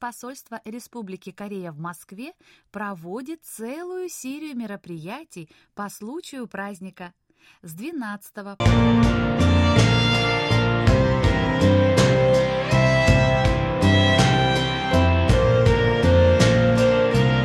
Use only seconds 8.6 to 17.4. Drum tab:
HH |xxxxxx|xxxxxx|xxxxxx|xxxxxx|
SD |---o--|---o--|---o--|---o--|
BD |oo----|oo----|oo----|oo----|